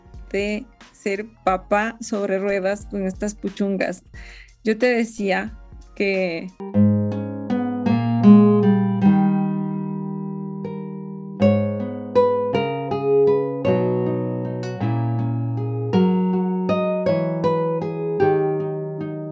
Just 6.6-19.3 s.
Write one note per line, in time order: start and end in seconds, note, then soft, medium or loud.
6.74 7.88 G#2 medium
7.12 7.49 C#4 medium
7.50 7.88 B3 medium
7.86 9.00 A#2 medium
7.86 8.23 A#3 medium
8.23 8.62 G#3 medium
8.63 9.00 G3 medium
9.02 11.36 D#3 medium
9.02 11.39 G3 medium
10.64 11.36 A#4 soft
11.40 12.54 G#2 medium
11.40 12.15 C#5 loud
11.80 12.55 B3 soft
12.15 12.53 B4 medium
12.53 13.66 C#3 medium
12.53 12.91 A#4 medium
12.91 13.27 G#4 medium
13.27 13.64 B4 medium
13.65 14.74 B2 medium
13.65 14.79 F#3 soft
13.65 14.05 D#4 soft
13.65 14.42 F#4 soft
13.65 15.54 C#5 medium
14.06 14.44 D#4 soft
14.45 14.63 D#4 soft
14.63 14.80 F#4 soft
14.80 15.88 A#2 medium
14.80 15.89 A#3 soft
14.80 15.17 C#4 soft
14.80 15.90 E4 soft
15.19 15.89 C#4 medium
15.57 15.94 G#4 soft
15.93 19.31 F#3 medium
15.93 17.06 A#4 loud
16.33 17.03 F#4 soft
16.69 17.06 D#5 loud
17.06 18.17 E3 medium
17.06 17.43 C#5 loud
17.44 17.81 B4 loud
17.81 18.20 G#4 medium
18.20 19.31 D#3 medium
18.20 19.31 G4 medium
18.60 18.98 D#4 soft
19.00 19.31 D#4 soft